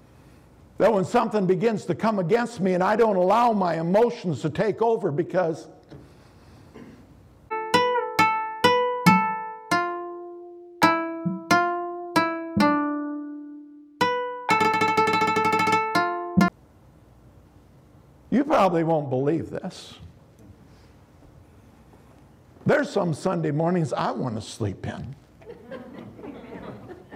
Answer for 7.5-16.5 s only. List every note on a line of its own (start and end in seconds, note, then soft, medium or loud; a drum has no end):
7.50 8.67 F4 medium
7.50 8.01 A4 medium
7.74 8.01 B4 medium
8.01 8.19 A4 medium
8.19 9.06 A4 medium
8.64 10.42 B4 medium
9.06 10.97 A4 medium
9.06 taiko high medium
9.71 10.89 F4 medium
10.82 11.57 E4 medium
10.82 taiko rim soft
11.25 taiko high soft
11.51 12.22 F4 medium
12.16 14.42 E4 medium
12.57 15.03 D4 medium
12.57 taiko high soft
14.01 15.78 B4 medium
14.49 14.60 A4 medium
14.49 taiko rim soft
14.60 14.64 A4 soft
14.65 14.73 A4 soft
14.73 14.81 A4 soft
14.81 14.87 A4 medium
14.88 14.97 A4 soft
14.97 15.07 A4 soft
15.07 15.13 A4 soft
15.13 15.21 A4 soft
15.21 15.27 A4 soft
15.27 15.36 A4 soft
15.36 15.44 A4 soft
15.45 15.52 A4 soft
15.52 15.59 A4 soft
15.59 15.66 A4 medium
15.67 15.72 A4 soft
15.72 16.48 A4 medium
15.95 16.40 F4 medium
16.37 16.48 F4 medium
16.37 taiko high medium